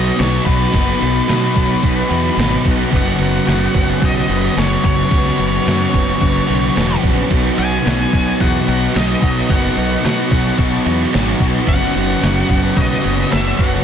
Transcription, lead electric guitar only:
Already playing: D#5
0.19 C#5
0.45 B4
2.97 F#5
4.05 D#5
4.59 C#5
4.85 C#5
7.59 G#5
8.41 F#5
8.69 F#5
8.96 D#5
9.50 F#5
10.05 F#5
11.69 F#5
12.77 D#5
13.32 E5
13.58 F#5

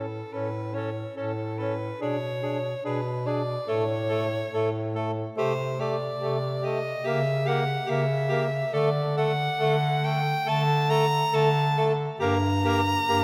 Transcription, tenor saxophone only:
0.34 C#4
0.74 C#4
1.16 C#4
1.60 C#4
2.01 D4
2.43 D4
2.84 D4
3.26 D4
3.68 A3
4.10 A3
4.54 A3
4.95 A3
5.37 A3
5.80 A3
6.22 A3
6.64 A3
7.06 A#3
7.47 A#3
7.89 A#3
8.31 A#3
8.74 A3
9.18 A3
9.60 A3
10.03 A3
10.47 A3
10.89 A3
11.34 A3
11.77 A3
12.21 A#3
12.65 A#3
13.09 A#3

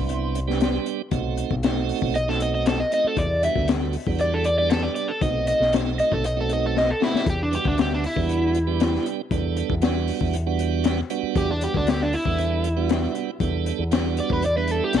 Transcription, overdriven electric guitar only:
Already playing: C6
2.16 D#5
2.29 A4
2.42 D#5
2.55 D#5
2.67 A4
2.80 D#5
2.94 D#5
3.07 A4
3.18 D5
3.45 E5
4.21 D5
4.34 A4
4.45 D5
4.58 D5
4.70 A4
4.83 D5
4.95 D5
5.08 A4
5.22 D#5
5.48 D#5
6.00 D#5
6.13 A4
6.25 D#5
6.41 A4
6.53 D#5
6.66 A4
6.78 D#5
6.91 A4
7.03 E4
7.30 G4
7.43 D4
7.55 G4
7.67 D4
7.81 G4
7.94 D4
8.06 E4
11.38 G4
11.51 D4
11.64 G4
11.77 D4
11.89 G4
12.02 D4
12.14 E4
14.20 D5
14.33 B4
14.46 D5
14.57 B4
14.71 A4
14.84 G4

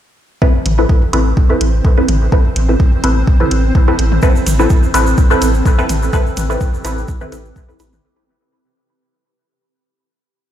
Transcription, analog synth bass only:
0.66 A1
1.13 A1
1.61 A1
2.08 A1
2.56 A1
3.04 A1
3.51 A1
3.99 A1
4.46 A1
4.94 A1
5.42 A1
5.89 A1
6.37 A1
6.85 A1
7.32 A1
7.80 A1

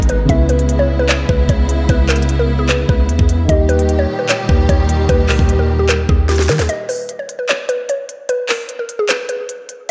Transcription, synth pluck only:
0.09 B4
0.30 E5
0.49 B4
0.79 C#5
0.99 B4
1.09 C#5
1.29 B4
1.49 C#5
1.89 B4
2.09 A#4
2.39 A#4
2.59 G#4
2.69 B4
2.89 B4
3.49 D#5
3.69 B4
3.99 C#5
4.19 B4
4.29 C#5
4.49 B4
4.69 C#5
5.09 B4
5.29 A#4
5.59 A#4
5.79 G4
5.89 A#4
6.09 G#4
6.29 G4
6.49 A#4
6.69 D#5
6.89 B4
7.19 C#5
7.39 B4
7.49 C#5
7.69 B4
7.89 C#5
8.29 B4
8.49 A#4
8.79 A#4
8.99 G#4
9.09 B4
9.29 B4

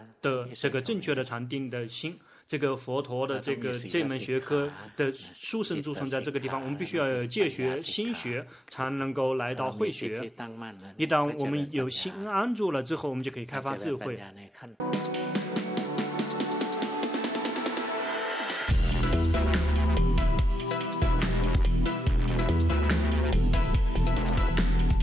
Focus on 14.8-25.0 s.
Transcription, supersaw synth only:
Already playing: D#3 F#3 B3 F#4 B4
15.35 D3 A3 F#4 A4
17.03 C3 E3 E4 A4
18.71 B2 E3 G3 E4 G4
22.06 A4

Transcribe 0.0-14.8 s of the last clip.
的这个正确的禅定的心。这个佛陀的这个这门学科的殊胜之处在这个地方，我们必须要有戒学、心学，才能够来到慧学。一旦我们有心安住了之后，我们就可以开发智慧。